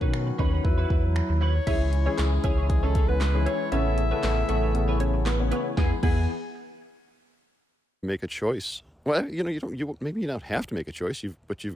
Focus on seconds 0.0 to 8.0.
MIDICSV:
0, 0, Header, 1, 9, 480
1, 0, Start_track
1, 0, Key_signature, 4, "major"
1, 0, Tempo, 512821
1, 1563, Time_signature, 4, 2, 24, 8
1, 7513, End_track
2, 0, Start_track
2, 0, Title_t, "Alto saxophone"
2, 0, Program_c, 0, 65
2, 1322, Note_on_c, 0, 73, 96
2, 2041, Note_on_c, 0, 68, 87
2, 2055, Note_off_c, 0, 73, 0
2, 2515, Note_off_c, 0, 68, 0
2, 2520, Note_on_c, 0, 68, 92
2, 2648, Note_on_c, 0, 69, 87
2, 2662, Note_off_c, 0, 68, 0
2, 2888, Note_on_c, 0, 71, 103
2, 2902, Note_off_c, 0, 69, 0
2, 3241, Note_on_c, 0, 73, 104
2, 3255, Note_off_c, 0, 71, 0
2, 3474, Note_off_c, 0, 73, 0
2, 3480, Note_on_c, 0, 76, 118
2, 4884, Note_off_c, 0, 76, 0
2, 5402, Note_on_c, 0, 80, 85
2, 5542, Note_off_c, 0, 80, 0
2, 5644, Note_on_c, 0, 80, 95
2, 5867, Note_off_c, 0, 80, 0
2, 7513, End_track
3, 0, Start_track
3, 0, Title_t, "Clean electric guitar"
3, 0, Program_c, 1, 27
3, 7, Note_on_c, 1, 71, 55
3, 14, Note_on_c, 1, 63, 54
3, 19, Note_on_c, 1, 61, 46
3, 110, Note_off_c, 1, 61, 0
3, 113, Note_off_c, 1, 71, 0
3, 116, Note_off_c, 1, 63, 0
3, 360, Note_on_c, 1, 61, 90
3, 366, Note_on_c, 1, 63, 101
3, 372, Note_on_c, 1, 71, 97
3, 477, Note_off_c, 1, 71, 0
3, 483, Note_off_c, 1, 63, 0
3, 488, Note_on_c, 1, 71, 70
3, 489, Note_off_c, 1, 61, 0
3, 495, Note_on_c, 1, 63, 65
3, 500, Note_on_c, 1, 61, 61
3, 593, Note_off_c, 1, 71, 0
3, 597, Note_off_c, 1, 63, 0
3, 598, Note_off_c, 1, 61, 0
3, 727, Note_on_c, 1, 71, 84
3, 734, Note_on_c, 1, 66, 73
3, 739, Note_on_c, 1, 64, 65
3, 830, Note_off_c, 1, 64, 0
3, 836, Note_off_c, 1, 66, 0
3, 841, Note_on_c, 1, 64, 57
3, 842, Note_off_c, 1, 71, 0
3, 848, Note_on_c, 1, 66, 62
3, 853, Note_on_c, 1, 71, 66
3, 958, Note_off_c, 1, 71, 0
3, 959, Note_off_c, 1, 64, 0
3, 963, Note_off_c, 1, 66, 0
3, 1318, Note_on_c, 1, 64, 81
3, 1325, Note_on_c, 1, 66, 85
3, 1331, Note_on_c, 1, 71, 93
3, 1437, Note_off_c, 1, 71, 0
3, 1445, Note_off_c, 1, 66, 0
3, 1468, Note_off_c, 1, 64, 0
3, 1560, Note_on_c, 1, 64, 84
3, 1567, Note_on_c, 1, 68, 93
3, 1572, Note_on_c, 1, 73, 90
3, 1784, Note_off_c, 1, 64, 0
3, 1787, Note_off_c, 1, 68, 0
3, 1790, Note_off_c, 1, 73, 0
3, 1928, Note_on_c, 1, 73, 69
3, 1934, Note_on_c, 1, 68, 58
3, 1940, Note_on_c, 1, 64, 51
3, 2031, Note_off_c, 1, 64, 0
3, 2033, Note_off_c, 1, 73, 0
3, 2036, Note_off_c, 1, 68, 0
3, 2280, Note_on_c, 1, 64, 80
3, 2287, Note_on_c, 1, 68, 87
3, 2292, Note_on_c, 1, 73, 98
3, 2397, Note_off_c, 1, 73, 0
3, 2404, Note_off_c, 1, 68, 0
3, 2408, Note_on_c, 1, 73, 65
3, 2409, Note_off_c, 1, 64, 0
3, 2415, Note_on_c, 1, 68, 62
3, 2421, Note_on_c, 1, 64, 58
3, 2511, Note_off_c, 1, 64, 0
3, 2513, Note_off_c, 1, 73, 0
3, 2517, Note_off_c, 1, 68, 0
3, 2648, Note_on_c, 1, 73, 76
3, 2655, Note_on_c, 1, 68, 72
3, 2660, Note_on_c, 1, 64, 65
3, 2749, Note_off_c, 1, 64, 0
3, 2756, Note_off_c, 1, 68, 0
3, 2760, Note_on_c, 1, 64, 61
3, 2761, Note_off_c, 1, 73, 0
3, 2767, Note_on_c, 1, 68, 69
3, 2773, Note_on_c, 1, 73, 69
3, 2878, Note_off_c, 1, 73, 0
3, 2879, Note_off_c, 1, 64, 0
3, 2883, Note_off_c, 1, 68, 0
3, 3239, Note_on_c, 1, 64, 89
3, 3246, Note_on_c, 1, 68, 89
3, 3252, Note_on_c, 1, 73, 91
3, 3357, Note_off_c, 1, 73, 0
3, 3365, Note_off_c, 1, 68, 0
3, 3389, Note_off_c, 1, 64, 0
3, 3478, Note_on_c, 1, 64, 81
3, 3485, Note_on_c, 1, 71, 89
3, 3491, Note_on_c, 1, 73, 97
3, 3703, Note_off_c, 1, 64, 0
3, 3706, Note_off_c, 1, 71, 0
3, 3709, Note_off_c, 1, 73, 0
3, 3846, Note_on_c, 1, 73, 65
3, 3853, Note_on_c, 1, 71, 60
3, 3858, Note_on_c, 1, 64, 55
3, 3949, Note_off_c, 1, 64, 0
3, 3952, Note_off_c, 1, 73, 0
3, 3953, Note_off_c, 1, 71, 0
3, 4199, Note_on_c, 1, 64, 89
3, 4207, Note_on_c, 1, 71, 90
3, 4212, Note_on_c, 1, 73, 93
3, 4315, Note_off_c, 1, 73, 0
3, 4322, Note_off_c, 1, 71, 0
3, 4327, Note_on_c, 1, 73, 66
3, 4328, Note_off_c, 1, 64, 0
3, 4333, Note_on_c, 1, 71, 55
3, 4339, Note_on_c, 1, 64, 59
3, 4430, Note_off_c, 1, 64, 0
3, 4433, Note_off_c, 1, 73, 0
3, 4436, Note_off_c, 1, 71, 0
3, 4567, Note_on_c, 1, 73, 93
3, 4575, Note_on_c, 1, 71, 82
3, 4580, Note_on_c, 1, 64, 71
3, 4670, Note_off_c, 1, 64, 0
3, 4675, Note_off_c, 1, 71, 0
3, 4679, Note_off_c, 1, 73, 0
3, 5159, Note_on_c, 1, 64, 88
3, 5166, Note_on_c, 1, 71, 89
3, 5171, Note_on_c, 1, 73, 98
3, 5277, Note_off_c, 1, 73, 0
3, 5286, Note_off_c, 1, 71, 0
3, 5309, Note_off_c, 1, 64, 0
3, 5400, Note_on_c, 1, 59, 78
3, 5408, Note_on_c, 1, 64, 84
3, 5414, Note_on_c, 1, 68, 90
3, 5551, Note_off_c, 1, 59, 0
3, 5555, Note_off_c, 1, 64, 0
3, 5558, Note_off_c, 1, 68, 0
3, 5640, Note_on_c, 1, 59, 80
3, 5648, Note_on_c, 1, 64, 81
3, 5654, Note_on_c, 1, 68, 92
3, 5791, Note_off_c, 1, 59, 0
3, 5795, Note_off_c, 1, 64, 0
3, 5799, Note_off_c, 1, 68, 0
3, 7513, End_track
4, 0, Start_track
4, 0, Title_t, "Synth pluck"
4, 0, Program_c, 2, 84
4, 1562, Note_on_c, 2, 76, 103
4, 1570, Note_on_c, 2, 64, 79
4, 1723, Note_off_c, 2, 76, 0
4, 1728, Note_off_c, 2, 64, 0
4, 1929, Note_on_c, 2, 73, 83
4, 1937, Note_on_c, 2, 61, 65
4, 2005, Note_off_c, 2, 73, 0
4, 2010, Note_off_c, 2, 61, 0
4, 2283, Note_on_c, 2, 73, 78
4, 2290, Note_on_c, 2, 61, 66
4, 2443, Note_off_c, 2, 73, 0
4, 2448, Note_off_c, 2, 61, 0
4, 2650, Note_on_c, 2, 73, 79
4, 2657, Note_on_c, 2, 61, 60
4, 2726, Note_off_c, 2, 73, 0
4, 2730, Note_off_c, 2, 61, 0
4, 2890, Note_on_c, 2, 71, 72
4, 2898, Note_on_c, 2, 59, 55
4, 2965, Note_off_c, 2, 71, 0
4, 2971, Note_off_c, 2, 59, 0
4, 3242, Note_on_c, 2, 73, 78
4, 3250, Note_on_c, 2, 61, 64
4, 3327, Note_off_c, 2, 73, 0
4, 3332, Note_off_c, 2, 61, 0
4, 3484, Note_on_c, 2, 73, 97
4, 3492, Note_on_c, 2, 61, 81
4, 3644, Note_off_c, 2, 73, 0
4, 3649, Note_off_c, 2, 61, 0
4, 3849, Note_on_c, 2, 71, 85
4, 3858, Note_on_c, 2, 59, 65
4, 3925, Note_off_c, 2, 71, 0
4, 3931, Note_off_c, 2, 59, 0
4, 4203, Note_on_c, 2, 69, 74
4, 4211, Note_on_c, 2, 57, 58
4, 4548, Note_off_c, 2, 69, 0
4, 4553, Note_off_c, 2, 57, 0
4, 4683, Note_on_c, 2, 73, 79
4, 4690, Note_on_c, 2, 61, 63
4, 4768, Note_off_c, 2, 73, 0
4, 4773, Note_off_c, 2, 61, 0
4, 4922, Note_on_c, 2, 71, 83
4, 4930, Note_on_c, 2, 59, 66
4, 5007, Note_off_c, 2, 71, 0
4, 5013, Note_off_c, 2, 59, 0
4, 5163, Note_on_c, 2, 71, 78
4, 5172, Note_on_c, 2, 59, 64
4, 5248, Note_off_c, 2, 71, 0
4, 5254, Note_off_c, 2, 59, 0
4, 5402, Note_on_c, 2, 59, 84
4, 5542, Note_off_c, 2, 59, 0
4, 5642, Note_on_c, 2, 59, 86
4, 5866, Note_off_c, 2, 59, 0
4, 7513, End_track
5, 0, Start_track
5, 0, Title_t, "Grand piano"
5, 0, Program_c, 3, 0
5, 0, Note_on_c, 3, 51, 92
5, 0, Note_on_c, 3, 61, 78
5, 0, Note_on_c, 3, 71, 98
5, 239, Note_off_c, 3, 51, 0
5, 241, Note_off_c, 3, 61, 0
5, 242, Note_off_c, 3, 71, 0
5, 362, Note_on_c, 3, 51, 90
5, 364, Note_on_c, 3, 61, 80
5, 367, Note_on_c, 3, 71, 95
5, 592, Note_off_c, 3, 71, 0
5, 601, Note_on_c, 3, 54, 90
5, 602, Note_off_c, 3, 51, 0
5, 604, Note_off_c, 3, 61, 0
5, 604, Note_on_c, 3, 64, 86
5, 606, Note_on_c, 3, 71, 103
5, 1373, Note_off_c, 3, 54, 0
5, 1374, Note_off_c, 3, 64, 0
5, 1376, Note_off_c, 3, 71, 0
5, 1561, Note_on_c, 3, 52, 75
5, 1563, Note_on_c, 3, 61, 68
5, 1566, Note_on_c, 3, 68, 82
5, 1826, Note_off_c, 3, 52, 0
5, 1827, Note_off_c, 3, 61, 0
5, 1828, Note_off_c, 3, 68, 0
5, 1928, Note_on_c, 3, 52, 80
5, 1931, Note_on_c, 3, 61, 73
5, 1933, Note_on_c, 3, 68, 87
5, 2190, Note_off_c, 3, 52, 0
5, 2192, Note_off_c, 3, 61, 0
5, 2193, Note_off_c, 3, 68, 0
5, 2281, Note_on_c, 3, 52, 76
5, 2283, Note_on_c, 3, 61, 67
5, 2286, Note_on_c, 3, 64, 79
5, 2461, Note_off_c, 3, 52, 0
5, 2462, Note_off_c, 3, 61, 0
5, 2464, Note_off_c, 3, 64, 0
5, 2521, Note_on_c, 3, 52, 75
5, 2523, Note_on_c, 3, 61, 69
5, 2525, Note_on_c, 3, 68, 83
5, 2962, Note_off_c, 3, 52, 0
5, 2963, Note_off_c, 3, 61, 0
5, 2964, Note_off_c, 3, 68, 0
5, 3127, Note_on_c, 3, 52, 77
5, 3129, Note_on_c, 3, 61, 71
5, 3132, Note_on_c, 3, 68, 87
5, 3390, Note_off_c, 3, 52, 0
5, 3391, Note_off_c, 3, 61, 0
5, 3392, Note_off_c, 3, 68, 0
5, 3480, Note_on_c, 3, 49, 74
5, 3483, Note_on_c, 3, 59, 74
5, 3485, Note_on_c, 3, 69, 86
5, 3745, Note_off_c, 3, 49, 0
5, 3747, Note_off_c, 3, 59, 0
5, 3748, Note_off_c, 3, 69, 0
5, 3847, Note_on_c, 3, 49, 78
5, 3849, Note_on_c, 3, 59, 69
5, 3852, Note_on_c, 3, 69, 84
5, 4110, Note_off_c, 3, 49, 0
5, 4111, Note_off_c, 3, 59, 0
5, 4112, Note_off_c, 3, 69, 0
5, 4200, Note_on_c, 3, 49, 74
5, 4202, Note_on_c, 3, 59, 66
5, 4205, Note_on_c, 3, 69, 84
5, 4380, Note_off_c, 3, 49, 0
5, 4382, Note_off_c, 3, 59, 0
5, 4383, Note_off_c, 3, 69, 0
5, 4441, Note_on_c, 3, 49, 78
5, 4443, Note_on_c, 3, 59, 70
5, 4445, Note_on_c, 3, 69, 81
5, 4882, Note_off_c, 3, 49, 0
5, 4883, Note_off_c, 3, 59, 0
5, 4884, Note_off_c, 3, 69, 0
5, 5049, Note_on_c, 3, 49, 79
5, 5051, Note_on_c, 3, 59, 75
5, 5053, Note_on_c, 3, 61, 89
5, 5311, Note_off_c, 3, 49, 0
5, 5312, Note_off_c, 3, 59, 0
5, 5313, Note_off_c, 3, 61, 0
5, 5404, Note_on_c, 3, 52, 83
5, 5404, Note_on_c, 3, 59, 79
5, 5404, Note_on_c, 3, 68, 97
5, 5543, Note_off_c, 3, 52, 0
5, 5543, Note_off_c, 3, 59, 0
5, 5543, Note_off_c, 3, 68, 0
5, 5643, Note_on_c, 3, 52, 85
5, 5643, Note_on_c, 3, 59, 80
5, 5643, Note_on_c, 3, 68, 90
5, 5866, Note_off_c, 3, 52, 0
5, 5866, Note_off_c, 3, 59, 0
5, 5866, Note_off_c, 3, 68, 0
5, 7513, End_track
6, 0, Start_track
6, 0, Title_t, "Woodwind section"
6, 0, Program_c, 4, 71
6, 0, Note_on_c, 4, 51, 77
6, 0, Note_on_c, 4, 54, 77
6, 0, Note_on_c, 4, 59, 71
6, 0, Note_on_c, 4, 61, 69
6, 0, Note_on_c, 4, 66, 78
6, 573, Note_off_c, 4, 54, 0
6, 593, Note_off_c, 4, 51, 0
6, 594, Note_off_c, 4, 61, 0
6, 594, Note_off_c, 4, 66, 0
6, 602, Note_on_c, 4, 64, 77
6, 603, Note_on_c, 4, 54, 72
6, 1405, Note_off_c, 4, 54, 0
6, 1405, Note_off_c, 4, 59, 0
6, 1405, Note_off_c, 4, 64, 0
6, 1564, Note_on_c, 4, 61, 70
6, 1565, Note_on_c, 4, 56, 74
6, 1565, Note_on_c, 4, 64, 83
6, 3464, Note_off_c, 4, 61, 0
6, 3465, Note_off_c, 4, 56, 0
6, 3481, Note_on_c, 4, 59, 73
6, 3482, Note_on_c, 4, 49, 79
6, 3482, Note_on_c, 4, 52, 68
6, 3482, Note_on_c, 4, 57, 72
6, 5366, Note_off_c, 4, 64, 0
6, 5383, Note_off_c, 4, 49, 0
6, 5383, Note_off_c, 4, 59, 0
6, 5384, Note_off_c, 4, 52, 0
6, 5384, Note_off_c, 4, 57, 0
6, 5404, Note_on_c, 4, 59, 65
6, 5405, Note_on_c, 4, 56, 73
6, 5405, Note_on_c, 4, 64, 77
6, 5627, Note_off_c, 4, 56, 0
6, 5627, Note_off_c, 4, 59, 0
6, 5627, Note_off_c, 4, 64, 0
6, 7513, End_track
7, 0, Start_track
7, 0, Title_t, "Sub bass"
7, 0, Program_c, 5, 38
7, 10, Note_on_c, 5, 47, 82
7, 295, Note_off_c, 5, 47, 0
7, 365, Note_on_c, 5, 39, 101
7, 558, Note_off_c, 5, 39, 0
7, 605, Note_on_c, 5, 40, 102
7, 798, Note_off_c, 5, 40, 0
7, 845, Note_on_c, 5, 40, 103
7, 1141, Note_off_c, 5, 40, 0
7, 1211, Note_on_c, 5, 39, 101
7, 1496, Note_off_c, 5, 39, 0
7, 1563, Note_on_c, 5, 37, 103
7, 1951, Note_off_c, 5, 37, 0
7, 2044, Note_on_c, 5, 37, 101
7, 2237, Note_off_c, 5, 37, 0
7, 2285, Note_on_c, 5, 37, 88
7, 3253, Note_off_c, 5, 37, 0
7, 3483, Note_on_c, 5, 33, 97
7, 3870, Note_off_c, 5, 33, 0
7, 3963, Note_on_c, 5, 33, 104
7, 4157, Note_off_c, 5, 33, 0
7, 4204, Note_on_c, 5, 33, 90
7, 5172, Note_off_c, 5, 33, 0
7, 5404, Note_on_c, 5, 40, 96
7, 5543, Note_off_c, 5, 40, 0
7, 5644, Note_on_c, 5, 40, 102
7, 5867, Note_off_c, 5, 40, 0
7, 7513, End_track
8, 0, Start_track
8, 0, Title_t, "Muted clean electric guitar strokes"
8, 121, Note_on_c, 9, 29, 44
8, 215, Note_off_c, 9, 29, 0
8, 249, Note_on_c, 9, 29, 52
8, 343, Note_off_c, 9, 29, 0
8, 601, Note_on_c, 9, 29, 45
8, 695, Note_off_c, 9, 29, 0
8, 969, Note_on_c, 9, 29, 43
8, 1062, Note_off_c, 9, 29, 0
8, 1081, Note_on_c, 9, 29, 41
8, 1175, Note_off_c, 9, 29, 0
8, 1208, Note_on_c, 9, 29, 47
8, 1301, Note_off_c, 9, 29, 0
8, 1448, Note_on_c, 9, 29, 51
8, 1541, Note_off_c, 9, 29, 0
8, 1802, Note_on_c, 9, 29, 42
8, 1895, Note_off_c, 9, 29, 0
8, 2169, Note_on_c, 9, 29, 43
8, 2263, Note_off_c, 9, 29, 0
8, 2523, Note_on_c, 9, 29, 45
8, 2616, Note_off_c, 9, 29, 0
8, 2889, Note_on_c, 9, 29, 46
8, 2983, Note_off_c, 9, 29, 0
8, 3001, Note_on_c, 9, 29, 38
8, 3095, Note_off_c, 9, 29, 0
8, 3128, Note_on_c, 9, 29, 47
8, 3222, Note_off_c, 9, 29, 0
8, 3368, Note_on_c, 9, 29, 45
8, 3461, Note_off_c, 9, 29, 0
8, 3721, Note_on_c, 9, 29, 39
8, 3814, Note_off_c, 9, 29, 0
8, 3960, Note_on_c, 9, 29, 36
8, 4054, Note_off_c, 9, 29, 0
8, 4088, Note_on_c, 9, 29, 52
8, 4182, Note_off_c, 9, 29, 0
8, 4441, Note_on_c, 9, 29, 49
8, 4535, Note_off_c, 9, 29, 0
8, 4681, Note_on_c, 9, 29, 37
8, 4775, Note_off_c, 9, 29, 0
8, 4809, Note_on_c, 9, 29, 56
8, 4902, Note_off_c, 9, 29, 0
8, 4921, Note_on_c, 9, 29, 40
8, 5014, Note_off_c, 9, 29, 0
8, 5049, Note_on_c, 9, 29, 43
8, 5143, Note_off_c, 9, 29, 0
8, 5288, Note_on_c, 9, 29, 43
8, 5382, Note_off_c, 9, 29, 0
8, 7513, End_track
9, 0, Start_track
9, 0, Title_t, "Drums"
9, 10, Note_on_c, 9, 36, 99
9, 104, Note_off_c, 9, 36, 0
9, 126, Note_on_c, 9, 26, 117
9, 220, Note_off_c, 9, 26, 0
9, 365, Note_on_c, 9, 36, 89
9, 459, Note_off_c, 9, 36, 0
9, 605, Note_on_c, 9, 36, 94
9, 699, Note_off_c, 9, 36, 0
9, 845, Note_on_c, 9, 36, 89
9, 939, Note_off_c, 9, 36, 0
9, 1085, Note_on_c, 9, 26, 101
9, 1178, Note_off_c, 9, 26, 0
9, 1563, Note_on_c, 9, 42, 81
9, 1564, Note_on_c, 9, 36, 101
9, 1564, Note_on_c, 9, 49, 92
9, 1657, Note_off_c, 9, 36, 0
9, 1657, Note_off_c, 9, 42, 0
9, 1657, Note_off_c, 9, 49, 0
9, 1804, Note_on_c, 9, 42, 69
9, 1898, Note_off_c, 9, 42, 0
9, 2042, Note_on_c, 9, 42, 86
9, 2043, Note_on_c, 9, 38, 96
9, 2045, Note_on_c, 9, 39, 114
9, 2135, Note_off_c, 9, 42, 0
9, 2137, Note_off_c, 9, 38, 0
9, 2139, Note_off_c, 9, 39, 0
9, 2281, Note_on_c, 9, 42, 75
9, 2285, Note_on_c, 9, 36, 92
9, 2375, Note_off_c, 9, 42, 0
9, 2378, Note_off_c, 9, 36, 0
9, 2524, Note_on_c, 9, 36, 94
9, 2524, Note_on_c, 9, 42, 77
9, 2618, Note_off_c, 9, 36, 0
9, 2618, Note_off_c, 9, 42, 0
9, 2761, Note_on_c, 9, 42, 77
9, 2765, Note_on_c, 9, 36, 98
9, 2855, Note_off_c, 9, 42, 0
9, 2858, Note_off_c, 9, 36, 0
9, 3002, Note_on_c, 9, 38, 81
9, 3004, Note_on_c, 9, 39, 103
9, 3004, Note_on_c, 9, 42, 81
9, 3096, Note_off_c, 9, 38, 0
9, 3098, Note_off_c, 9, 39, 0
9, 3098, Note_off_c, 9, 42, 0
9, 3244, Note_on_c, 9, 42, 83
9, 3337, Note_off_c, 9, 42, 0
9, 3482, Note_on_c, 9, 42, 87
9, 3576, Note_off_c, 9, 42, 0
9, 3723, Note_on_c, 9, 42, 75
9, 3817, Note_off_c, 9, 42, 0
9, 3962, Note_on_c, 9, 42, 89
9, 3963, Note_on_c, 9, 38, 101
9, 3965, Note_on_c, 9, 39, 126
9, 4055, Note_off_c, 9, 42, 0
9, 4057, Note_off_c, 9, 38, 0
9, 4059, Note_off_c, 9, 39, 0
9, 4201, Note_on_c, 9, 42, 73
9, 4295, Note_off_c, 9, 42, 0
9, 4444, Note_on_c, 9, 42, 79
9, 4538, Note_off_c, 9, 42, 0
9, 4681, Note_on_c, 9, 42, 83
9, 4775, Note_off_c, 9, 42, 0
9, 4922, Note_on_c, 9, 38, 86
9, 4924, Note_on_c, 9, 39, 103
9, 4924, Note_on_c, 9, 42, 85
9, 5016, Note_off_c, 9, 38, 0
9, 5018, Note_off_c, 9, 39, 0
9, 5018, Note_off_c, 9, 42, 0
9, 5163, Note_on_c, 9, 42, 82
9, 5257, Note_off_c, 9, 42, 0
9, 5403, Note_on_c, 9, 38, 89
9, 5404, Note_on_c, 9, 36, 105
9, 5497, Note_off_c, 9, 36, 0
9, 5497, Note_off_c, 9, 38, 0
9, 5643, Note_on_c, 9, 49, 88
9, 5644, Note_on_c, 9, 36, 110
9, 5737, Note_off_c, 9, 36, 0
9, 5737, Note_off_c, 9, 49, 0
9, 7513, End_track
0, 0, End_of_file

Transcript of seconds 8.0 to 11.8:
make a choice. Well, you know, you don't. You maybe you don't have to make a choice. You've, but you've